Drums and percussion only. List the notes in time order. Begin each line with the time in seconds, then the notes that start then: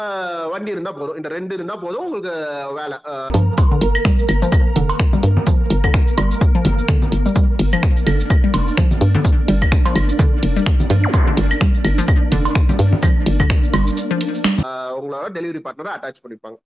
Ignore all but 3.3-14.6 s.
3.34 open hi-hat
3.58 kick, cowbell, shaker
3.81 open hi-hat
3.95 claves, shaker
4.05 finger snap, kick, shaker
4.19 shaker
4.29 open hi-hat, claves
4.42 shaker
4.52 kick, claves, shaker
4.76 open hi-hat
4.89 cowbell, shaker
4.99 finger snap, kick, shaker
5.13 low conga, shaker
5.23 open hi-hat
5.37 low conga
5.47 kick, shaker
5.70 open hi-hat
5.84 kick, claves, shaker
5.94 finger snap, kick, shaker
6.08 shaker
6.18 open hi-hat, cowbell, claves
6.31 shaker
6.41 kick, shaker
6.65 open hi-hat, low conga
6.78 shaker
6.88 finger snap, kick, shaker
7.02 low conga, shaker
7.12 open hi-hat
7.26 shaker
7.36 kick, shaker
7.59 open hi-hat, ride
7.73 claves, shaker
7.83 finger snap, kick, shaker
7.97 shaker
8.07 open hi-hat, ride, claves
8.20 shaker
8.30 kick, claves, shaker
8.54 open hi-hat, ride, cowbell
8.67 shaker
8.77 finger snap, kick, shaker
8.91 low conga, shaker
9.01 open hi-hat, ride
9.15 low conga
9.25 kick, shaker
9.48 open hi-hat, ride
9.62 kick, claves, shaker
9.72 finger snap, kick, shaker
9.86 cowbell, shaker
9.96 open hi-hat, ride, claves
10.09 shaker
10.19 kick, shaker
10.43 open hi-hat, ride
10.56 shaker
10.66 finger snap, kick, shaker
10.80 low conga, shaker
10.90 open hi-hat, ride
11.14 kick, cowbell, shaker
11.37 open hi-hat, ride
11.51 claves, shaker
11.61 finger snap, kick, shaker
11.75 shaker
11.84 open hi-hat, ride, claves
11.98 shaker
12.08 kick, claves, shaker
12.32 open hi-hat, ride
12.45 cowbell, shaker
12.55 finger snap, kick, shaker
12.69 low conga, shaker
12.79 open hi-hat, ride
12.93 low conga
13.03 kick, claves, shaker
13.26 open hi-hat, ride
13.40 kick, claves, shaker
13.50 finger snap, kick, shaker
13.64 shaker
13.74 open hi-hat, ride, cowbell, claves
13.87 shaker
13.97 shaker
14.21 open hi-hat, ride
14.34 shaker
14.44 finger snap, shaker
14.58 low conga, shaker